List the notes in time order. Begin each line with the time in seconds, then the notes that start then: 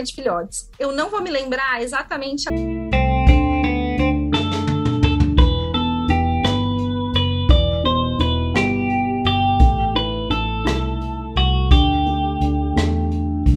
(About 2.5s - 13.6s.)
Already playing: C2 A3 E4
2.56 closed hi-hat
2.91 C2 C4, closed hi-hat
3.27 D2 D3 C4, kick, closed hi-hat
3.62 A3 B3, closed hi-hat
3.97 D2 D3 C4, closed hi-hat
4.32 F#2 A3 A4, snare
4.51 snare
4.67 high tom
4.85 mid tom
5.02 D2 A4, mid tom
5.20 floor tom
5.37 E1 E3 B4, kick, closed hi-hat
5.74 B3 A4, closed hi-hat
6.08 E1 E3 G4, closed hi-hat
6.43 G1 B3 B4, cross-stick, closed hi-hat
6.78 closed hi-hat
7.13 F#1 B4, closed hi-hat
7.49 E1 E3 D5, kick, closed hi-hat
7.84 B2 C5, closed hi-hat
8.19 E1 E4 B4, closed hi-hat
8.54 G1 B3 G4, cross-stick, closed hi-hat
8.90 closed hi-hat
9.25 G1 G4, closed hi-hat
9.59 A1 A3, kick, closed hi-hat
9.95 E4 B4, closed hi-hat
10.30 A1 A3 A4, closed hi-hat
10.64 C2 E4, cross-stick, closed hi-hat
11.01 closed hi-hat
11.36 C2 F#4, closed hi-hat
11.71 D2 D3 G4, kick, closed hi-hat
12.06 A3, closed hi-hat
12.40 D2 D3, closed hi-hat
12.76 E2 A3, cross-stick, closed hi-hat
13.11 closed hi-hat
13.46 C2, kick, closed hi-hat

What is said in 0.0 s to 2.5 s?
de filhotes. Eu não vou me lembrar exatamente